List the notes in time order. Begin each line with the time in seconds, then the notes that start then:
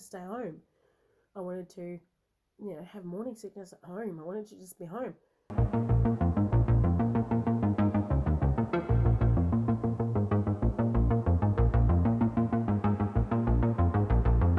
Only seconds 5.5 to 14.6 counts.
5.58 A#1
5.73 A#2
5.89 A#1
6.05 A#2
6.21 F2
6.37 G#2
6.52 A#1
6.68 A#1
6.84 F2
6.99 A#2
7.15 A#2
7.31 A#2
7.47 A#2
7.63 G#2
7.78 G#2
7.94 G#2
8.10 C#2
8.26 D#2
8.42 C#2
8.58 A#2
8.73 F3
8.89 A#1
9.05 A#1
9.21 A#1
9.37 F2
9.52 A#2
9.68 A#2
9.83 A#2
9.99 A#2
10.15 G#2
10.31 G#2
10.47 G#2
10.62 A#1
10.78 A#2
10.94 A#1
11.10 A#2
11.26 F2
11.42 G#2
11.58 A#1
11.74 A#1
11.89 F2
12.05 A#2
12.21 A#2
12.37 A#2
12.53 A#2
12.68 G#2
12.84 G#2
13.00 G#2
13.15 A#1
13.31 A#2
13.47 A#1
13.63 A#2
13.78 F2
13.94 G#2
14.10 A#1
14.25 A#1
14.41 F2